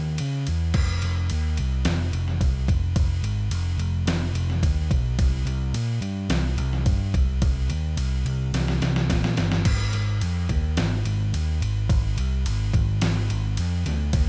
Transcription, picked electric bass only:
0.00 0.18 D#2 medium
0.21 0.46 C#3 medium
0.48 0.74 E2 medium
0.75 1.01 F1 medium
1.03 1.29 F1 medium
1.31 1.57 D#2 medium
1.59 1.85 C2 medium
1.85 2.12 F1 medium
2.13 2.40 F1 medium
2.41 2.67 C2 medium
2.68 2.95 F1 medium
2.96 3.22 F1 medium
3.23 3.50 G#1 medium
3.51 3.77 F1 medium
3.78 4.05 F1 medium
4.06 4.33 F1 medium
4.34 4.61 F1 loud
4.63 4.90 D#2 medium
4.91 5.18 B1 medium
5.19 5.45 C2 medium
5.45 5.73 C2 medium
5.74 6.01 A#2 loud
6.01 6.29 G2 medium
6.29 6.57 C2 medium
6.58 6.85 C2 loud
6.86 7.13 G2 medium
7.14 7.41 C2 medium
7.42 7.69 C2 medium
7.69 7.96 D#2 medium
7.97 8.24 C2 medium
8.26 8.53 C2 medium
8.54 8.81 C2 loud
8.82 9.09 C2 medium
9.10 9.37 A#2 medium
9.38 9.65 G1 medium
9.66 9.92 G#1 medium
9.94 10.20 G#1 medium
10.22 10.48 F2 medium
10.49 10.76 D#2 medium
10.78 11.05 G#1 loud
11.06 11.32 G#1 medium
11.33 11.60 D#2 medium
11.61 11.88 G#1 loud
11.90 12.16 G#1 medium
12.17 12.44 C2 loud
12.46 12.73 G#1 medium
12.74 13.00 G#1 loud
13.02 13.28 G#1 medium
13.30 13.57 G#1 loud
13.59 13.85 F2 loud
13.86 14.13 D2 medium
14.13 14.28 D#2 medium

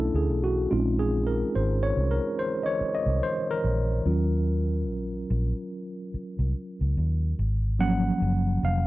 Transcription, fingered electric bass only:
0.14 0.31 D2 medium
0.31 0.66 B1 medium
0.72 1.42 A#1 medium
1.56 1.91 G#1 medium
1.97 2.18 C2 medium
2.81 muted fingered electric bass stroke soft
3.06 3.19 C2 medium
3.64 3.99 A#1 medium
4.06 4.89 D#2 loud
4.89 5.23 A#1 medium
5.30 5.51 A#1 loud
6.14 muted fingered electric bass stroke soft
6.39 6.52 C2 medium
6.81 6.94 C#2 medium
6.97 7.32 D#2 medium
7.39 8.09 G#1 medium
8.22 8.57 F#1 loud
8.63 8.84 F1 loud

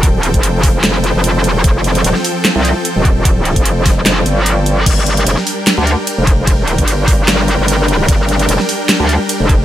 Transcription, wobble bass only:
0.00 0.16 D#1 loud
0.16 0.32 D1 loud
0.34 0.73 F1 medium
0.74 1.13 F1 loud
1.15 1.63 F1 loud
1.64 2.03 F1 loud
2.04 2.14 D#1 loud
2.56 2.74 C2 loud
2.96 3.55 D#1 loud
3.56 3.95 F1 loud
3.97 4.04 F1 loud
4.06 4.24 F1 loud
4.26 4.85 G1 loud
4.86 5.25 G1 loud
5.27 5.36 F1 loud
5.78 5.96 D2 loud
6.18 6.77 F1 loud
6.78 7.17 G1 loud
7.19 7.57 G1 loud
7.59 8.07 G1 medium
8.08 8.47 G1 loud
8.49 8.58 F1 loud
9.00 9.18 D2 loud
9.40 9.64 F1 loud

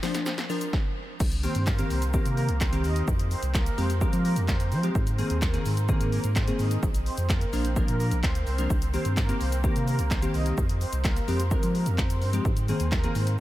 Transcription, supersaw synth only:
1.44 1.53 C4 medium
1.44 1.53 C5 medium
1.67 1.86 A#3 medium
1.67 1.85 A#4 medium
1.91 2.00 C4 medium
1.91 2.00 C5 medium
2.14 2.33 A#3 medium
2.14 2.32 A#4 medium
2.37 2.47 A#3 medium
2.37 2.46 A#4 medium
2.61 2.71 C4 medium
2.61 2.70 C5 medium
2.84 2.94 D#4 medium
2.84 2.94 D#5 medium
3.31 3.41 C4 medium
3.31 3.40 C5 medium
3.54 3.73 A#3 medium
3.54 3.73 A#4 medium
3.78 3.88 C4 medium
3.78 3.87 C5 medium
4.02 4.20 A#3 medium
4.02 4.20 A#4 medium
4.25 4.35 A#3 medium
4.25 4.34 A#4 medium
4.48 4.58 C4 medium
4.48 4.57 C5 medium
4.72 4.82 C4 medium
4.72 4.81 C5 medium
5.19 5.28 C4 medium
5.19 5.28 C5 medium
5.42 5.61 A#3 medium
5.42 5.61 A#4 medium
5.66 5.75 C4 medium
5.66 5.75 C5 medium
5.89 6.08 A#3 medium
5.89 6.07 A#4 medium
6.12 6.22 A#3 medium
6.12 6.21 A#4 medium
6.36 6.45 C4 medium
6.36 6.45 C5 medium
6.59 6.69 D#4 medium
6.59 6.68 D#5 medium
7.06 7.16 C4 medium
7.06 7.15 C5 medium
7.30 7.48 A#3 medium
7.30 7.48 A#4 medium
7.53 7.63 C4 medium
7.53 7.62 C5 medium
7.76 7.95 A#3 medium
7.76 7.95 A#4 medium
8.00 8.09 A#3 medium
8.00 8.09 A#4 medium
8.23 8.33 C4 medium
8.23 8.32 C5 medium
8.47 8.56 C4 medium
8.47 8.56 C5 medium
8.93 9.03 C4 medium
8.93 9.03 C5 medium
9.17 9.36 A#3 medium
9.17 9.35 A#4 medium
9.40 9.50 C4 medium
9.40 9.50 C5 medium
9.64 9.83 A#3 medium
9.64 9.82 A#4 medium
9.87 9.97 A#3 medium
9.87 9.96 A#4 medium
10.11 10.20 C4 medium
10.11 10.20 C5 medium
10.34 10.44 D#4 medium
10.34 10.43 D#5 medium
10.81 10.91 C4 medium
10.81 10.90 C5 medium
11.04 11.23 A#3 medium
11.04 11.23 A#4 medium
11.28 11.38 C4 medium
11.28 11.37 C5 medium
11.51 11.70 A#3 medium
11.51 11.70 A#4 medium
11.75 11.85 A#3 medium
11.75 11.84 A#4 medium
11.98 12.08 C4 medium
11.98 12.07 C5 medium
12.22 12.31 C4 medium
12.22 12.31 C5 medium
12.68 12.78 C4 medium
12.68 12.78 C5 medium
12.92 13.11 A#3 medium
12.92 13.10 A#4 medium
13.15 13.25 C4 medium
13.15 13.25 C5 medium

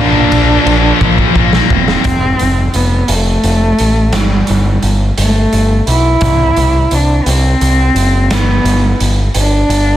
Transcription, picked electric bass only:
0.00 0.22 A#1 loud
0.32 0.56 A#1 medium
0.66 0.91 A#1 medium
1.01 1.26 A#1 loud
1.35 1.60 A#1 medium
1.71 1.96 E1 medium
2.06 2.33 F1 medium
2.41 2.68 F1 medium
2.74 3.02 F1 medium
3.09 3.37 F1 medium
3.44 3.71 F1 medium
3.80 4.14 A1 medium
4.14 4.41 G1 medium
4.50 4.77 G1 medium
4.83 5.11 G1 medium
5.18 5.45 G1 medium
5.53 5.81 G1 medium
5.87 6.15 B1 medium
6.22 6.50 C2 medium
6.57 6.85 C2 medium
6.92 7.19 C2 medium
7.26 7.54 C2 medium
7.61 7.89 C2 medium
7.95 8.30 F#1 medium
8.30 8.58 G1 medium
8.64 8.93 G1 medium
9.01 9.28 G1 medium
9.35 9.63 G1 medium
9.69 9.96 G1 medium

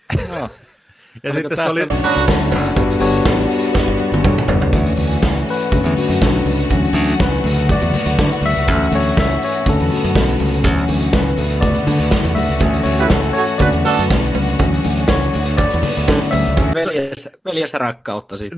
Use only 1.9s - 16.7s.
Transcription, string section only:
1.90 4.69 D3 medium
1.90 2.75 A3 medium
1.90 2.73 F#4 medium
1.90 2.75 C#5 medium
2.75 4.71 G3 medium
2.75 4.70 B3 medium
2.75 4.71 F#4 medium
4.73 5.70 E3 medium
4.73 11.34 A3 medium
4.73 5.71 C#4 medium
4.73 10.60 F#4 medium
5.71 6.69 D3 medium
5.71 6.69 B3 medium
6.70 8.65 F#3 medium
6.70 7.43 C#4 medium
7.45 8.66 B3 medium
8.66 9.64 E3 medium
8.66 9.64 C#4 medium
9.65 12.59 B2 medium
9.65 10.63 B3 medium
10.64 11.38 C#4 medium
10.64 16.53 F#4 medium
11.38 14.56 A3 medium
11.38 12.61 B3 medium
12.61 13.59 E3 medium
12.61 13.59 C#4 medium
13.61 16.54 D3 medium
13.61 14.59 B3 medium
14.60 16.56 A3 medium
14.60 15.33 C#4 medium
15.34 16.56 B3 medium
16.58 16.73 E3 medium
16.58 16.73 A3 medium
16.58 16.73 C#4 medium
16.58 16.73 F#4 medium

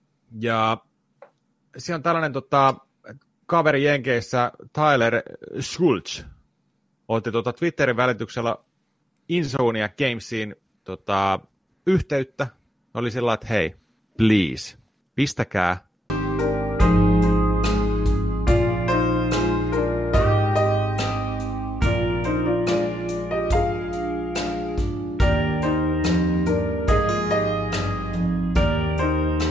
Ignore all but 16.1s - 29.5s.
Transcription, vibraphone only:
16.10 16.89 C4 soft
16.10 16.80 D#4 medium
16.10 16.89 G4 medium
16.40 16.89 G#3 soft
16.81 18.48 D#4 medium
17.22 18.05 C4 medium
17.64 18.56 G#3 medium
18.06 18.56 C4 medium
18.47 20.14 F3 medium
18.47 19.30 F4 medium
19.32 20.23 F4 medium
19.73 20.23 G#3 soft
20.15 21.83 D#4 medium
20.56 21.38 C4 medium
20.98 21.91 G#3 medium
21.39 21.90 C4 medium
21.82 25.20 F3 medium
21.82 22.66 F4 medium
22.24 23.92 D4 soft
22.67 23.50 F4 medium
23.09 24.35 G#3 soft
23.51 25.20 F4 medium
23.93 24.78 D4 medium
24.36 25.20 G#3 medium
24.79 25.29 D4 medium
25.21 26.46 A#3 medium
25.21 26.04 G4 medium
26.05 26.97 G4 medium
26.47 26.97 A#3 soft
26.89 28.65 F3 medium
27.31 28.13 D#4 medium
27.72 28.56 C4 medium
28.14 28.64 D#4 medium
28.56 29.50 A#3 medium
28.56 29.39 G4 medium
29.40 29.50 G4 medium

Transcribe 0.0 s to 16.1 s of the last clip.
ja siellä on tällainen tota, kaveri Jenkeissä, Tyler Schultz, otti tota Twitterin välityksellä Insomnia Gamesiin tota, yhteyttä. Oli sillä että hei, please, pistäkää